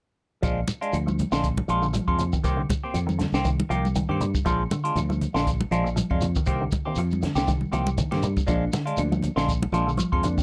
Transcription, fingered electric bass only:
0.43 0.63 A#1 medium
0.93 1.23 D2 medium
1.32 1.60 A#1 medium
1.69 1.99 A#1 medium
2.08 2.36 F2 medium
2.44 2.64 C2 medium
2.94 3.24 F2 medium
3.32 3.61 C2 medium
3.70 4.00 C2 medium
4.09 4.37 G2 medium
4.46 4.66 A#1 medium
4.96 5.26 D2 medium
5.35 5.63 A#1 medium
5.71 6.01 A#1 medium
6.10 6.38 F2 medium
6.47 6.66 C2 medium
6.96 7.27 F2 medium
7.35 7.64 C2 medium
7.72 8.02 C2 medium
8.12 8.40 G2 medium
8.48 8.67 A#1 medium
8.98 9.28 D2 medium
9.37 9.65 A#1 medium
9.72 10.02 A#1 medium
10.13 10.40 F2 medium

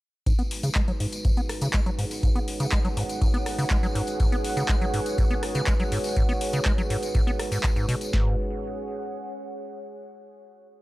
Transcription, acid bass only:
0.26 0.33 G#2 medium
0.39 0.43 B3 loud
0.63 0.70 C#3 loud
0.76 0.82 G#3 loud
0.88 0.92 F#3 loud
1.00 1.07 G#2 medium
1.25 1.32 G#2 medium
1.37 1.41 B3 loud
1.62 1.68 C#3 loud
1.74 1.81 G#3 loud
1.86 1.90 F#3 loud
1.98 2.05 G#2 medium
2.23 2.30 G#2 medium
2.35 2.40 B3 loud
2.60 2.67 C#3 loud
2.72 2.79 G#3 loud
2.85 2.89 F#3 loud
2.97 3.04 G#2 medium
3.21 3.28 G#2 medium
3.34 3.38 B3 loud
3.58 3.65 C#3 loud
3.71 3.77 G#3 loud
3.83 3.87 F#3 loud
3.95 4.02 G#2 medium
4.20 4.27 G#2 medium
4.32 4.36 B3 loud
4.57 4.64 C#3 loud
4.69 4.76 G#3 loud
4.81 4.85 F#3 loud
4.94 5.00 G#2 medium
5.18 5.25 G#2 medium
5.31 5.35 B3 loud
5.55 5.62 C#3 loud
5.67 5.74 G#3 loud
5.80 5.84 F#3 loud
5.92 5.99 G#2 medium
6.17 6.23 G#2 medium
6.29 6.33 B3 loud
6.53 6.60 C#3 loud
6.66 6.73 G#3 loud
6.78 6.82 F#3 loud
6.90 6.97 G#2 medium
7.15 7.22 G#2 medium
7.27 7.31 B3 loud
7.52 7.58 G#2 medium
7.64 7.71 G#1 medium
7.76 7.86 G#2 medium
7.89 7.95 B2 loud
8.13 8.36 G#2 medium

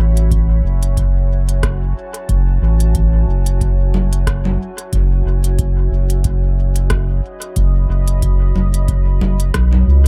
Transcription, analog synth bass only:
0.00 0.61 A1 medium
0.64 1.93 F#1 medium
2.29 2.58 F#1 loud
2.62 3.25 A1 medium
3.28 4.57 F#1 medium
4.93 5.22 F#1 loud
5.25 5.89 F#1 medium
5.91 7.20 F#1 medium
7.56 7.86 F#1 loud
7.89 8.52 F#1 medium
8.55 9.21 F#1 medium
9.21 9.51 F#1 medium
9.54 9.84 B1 medium
9.87 10.07 C#2 medium

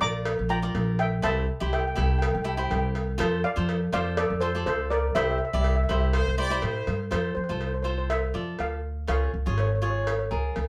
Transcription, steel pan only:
0.01 0.47 A#5 medium
0.01 0.52 D6 loud
0.50 0.96 G5 medium
0.50 1.01 A#5 loud
0.99 1.22 E5 medium
0.99 1.22 G5 medium
1.24 1.69 E5 medium
1.24 1.74 A5 medium
1.73 1.80 E5 medium
1.73 1.79 G5 medium
1.80 1.86 G5 medium
1.87 1.94 G5 medium
1.95 2.02 G5 soft
2.03 2.10 G5 medium
2.11 2.17 G5 soft
2.19 2.25 G5 medium
2.26 2.33 G5 soft
2.34 2.40 G5 soft
2.42 2.48 G5 soft
2.49 2.56 G5 soft
2.57 2.62 G5 soft
2.64 2.69 G5 medium
2.71 2.77 G5 soft
2.78 2.86 G5 medium
3.44 3.90 D5 medium
3.44 3.90 F5 loud
3.94 4.16 D5 medium
3.94 4.16 F5 loud
4.17 4.39 A4 medium
4.17 4.43 D5 medium
4.40 4.64 A4 medium
4.40 4.65 C5 medium
4.66 4.89 A4 medium
4.66 4.89 C5 medium
4.91 5.14 A#4 medium
4.91 5.16 D5 medium
5.15 5.23 C5 medium
5.15 5.22 E5 medium
5.23 5.29 E5 medium
5.31 5.37 E5 medium
5.38 5.44 E5 medium
5.45 5.52 E5 medium
5.54 5.60 E5 medium
5.61 5.67 E5 medium
5.68 5.75 E5 medium
5.76 5.82 E5 medium
5.83 5.90 E5 medium
5.91 5.99 E5 medium
6.00 6.07 E5 medium
7.12 7.34 C5 medium
7.35 7.43 C5 medium
7.44 7.50 C5 medium
7.51 7.58 C5 medium
7.59 7.65 C5 soft
7.67 7.73 C5 medium
7.74 7.81 C5 soft
7.83 7.89 C5 medium
7.90 7.97 C5 soft
7.98 8.05 C5 medium
8.10 8.56 E5 medium
8.60 9.08 F5 medium
9.09 9.60 F5 medium
9.60 9.66 C#5 medium
9.67 9.74 C#5 soft
9.75 9.81 C#5 soft
9.82 9.89 C#5 soft
9.90 9.97 C#5 soft
9.98 10.03 C#5 soft
10.04 10.10 C#5 soft
10.11 10.18 C#5 soft
10.19 10.26 C#5 medium

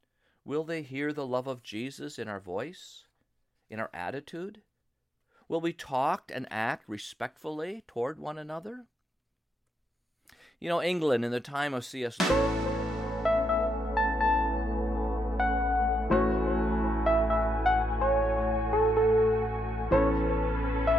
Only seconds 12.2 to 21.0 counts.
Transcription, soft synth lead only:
12.30 12.46 C#5 medium
13.25 13.42 E5 medium
13.49 13.65 E5 medium
13.97 14.13 A5 medium
14.21 14.56 A5 medium
15.40 16.06 F#5 medium
16.11 16.27 C#5 medium
17.06 17.23 E5 medium
17.30 17.46 E5 medium
17.66 17.82 F#5 medium
18.01 18.68 C#5 medium
18.73 18.89 A4 medium
18.97 19.44 A4 medium
19.92 20.08 C#5 medium
20.87 20.98 E5 medium

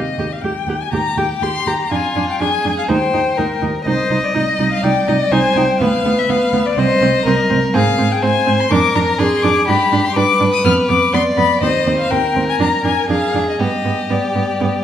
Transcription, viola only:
0.19 0.27 G4 soft
0.44 0.52 G4 soft
0.69 0.77 G4 soft
0.93 1.01 G4 soft
1.18 1.26 G4 soft
1.43 1.51 G4 soft
1.67 1.75 G4 soft
1.91 1.99 D4 soft
2.16 2.24 D4 soft
2.41 2.49 D4 soft
2.65 2.73 D4 soft
2.89 2.97 D#4 medium
3.14 3.22 D#4 soft
3.38 3.46 D#4 medium
3.62 3.70 D#4 soft
3.86 3.94 D#4 medium
4.11 4.19 D#4 soft
4.35 4.43 D#4 medium
4.59 4.67 D#4 soft
4.84 4.92 D#4 medium
5.08 5.16 D#4 medium
5.32 5.40 D#4 medium
5.56 5.64 D#4 medium
5.81 5.89 B3 medium
6.05 6.13 B3 soft
6.29 6.37 B3 medium
6.53 6.61 B3 soft
6.78 6.86 C4 medium
7.02 7.10 C4 medium
7.26 7.34 C4 medium
7.50 7.58 C4 medium
7.74 7.82 C4 medium
7.98 8.06 C4 soft
8.23 8.31 C4 medium
8.47 8.55 C4 medium
8.71 8.79 D4 medium
8.95 9.03 D4 medium
9.19 9.27 D4 medium
9.44 9.52 D4 medium
9.68 9.76 D4 medium
9.93 10.01 D4 soft
10.17 10.25 D4 medium
10.40 10.48 D4 medium
10.65 10.73 B3 medium
10.89 10.97 B3 medium
11.13 11.21 B3 medium
11.38 11.46 B3 medium
11.62 11.70 C4 medium
11.87 11.95 C4 soft
12.11 12.19 C4 soft
12.36 12.44 C4 soft
12.60 12.68 D4 medium
12.85 12.93 D4 soft
13.10 13.18 D4 medium
13.35 13.43 D4 soft
13.60 13.68 B3 medium
13.85 13.93 B3 soft
14.10 14.18 B3 soft
14.35 14.43 B3 soft
14.60 14.68 B3 medium

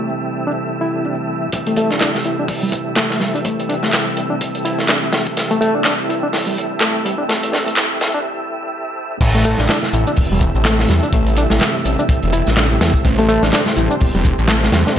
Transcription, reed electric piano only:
0.47 0.51 D4 medium
0.81 1.04 E4 medium
1.05 1.14 D4 medium
1.67 1.76 A3 medium
1.77 1.90 A3 medium
1.91 1.97 D4 medium
2.01 2.10 D4 medium
2.25 2.34 E4 medium
2.39 2.43 D4 medium
2.63 2.72 G3 medium
2.97 3.20 A3 medium
3.21 3.29 G3 medium
3.35 3.38 D4 medium
3.45 3.68 A3 medium
3.69 3.74 D4 medium
3.83 3.92 A3 medium
4.30 4.34 D4 loud
4.65 4.88 E4 medium
4.89 4.97 D4 medium
5.51 5.60 A3 loud
5.61 5.74 A3 loud
5.75 5.81 D4 loud
5.85 5.94 D4 loud
6.09 6.18 E4 medium
6.23 6.27 D4 loud
6.47 6.56 G3 loud
6.80 7.04 A3 loud
7.05 7.13 G3 loud
7.18 7.22 D4 loud
7.29 7.52 A3 medium
7.53 7.58 D4 loud
7.67 7.76 A3 medium
8.15 8.18 D4 loud
9.35 9.44 A3 loud
9.45 9.58 A3 medium
9.59 9.65 D4 loud
9.70 9.78 D4 loud
9.94 10.02 E4 medium
10.07 10.11 D4 loud
10.32 10.41 G3 medium
10.66 10.88 A3 loud
10.90 10.98 G3 loud
11.03 11.07 D4 medium
11.14 11.36 A3 medium
11.38 11.42 D4 loud
11.51 11.60 A3 medium
11.99 12.03 D4 loud
12.33 12.56 E4 medium
12.57 12.66 D4 medium
13.19 13.28 A3 loud
13.29 13.42 A3 loud
13.43 13.49 D4 loud
13.52 13.61 D4 loud
13.77 13.85 E4 medium
13.91 13.94 D4 loud
14.15 14.24 G3 loud
14.49 14.72 A3 loud
14.73 14.82 G3 medium
14.87 14.91 D4 loud

